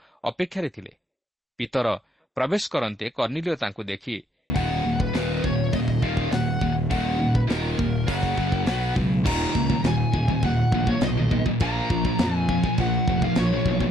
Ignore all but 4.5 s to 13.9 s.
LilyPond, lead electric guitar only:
\new Staff \with { instrumentName = "Lead electric guitar" } { \time 4/4 \key ees \minor \tempo 4 = 102 ges''8. ces''8. des''8 ees''8 f''8 ges''8. r16 | ges''8. ces''16 bes'4 ges''4. r8 | bes''4 aes''4 ges''8. des''16 ees''8. r16 | bes''4 aes''4 ges''8. f''16 des''8. r16 | }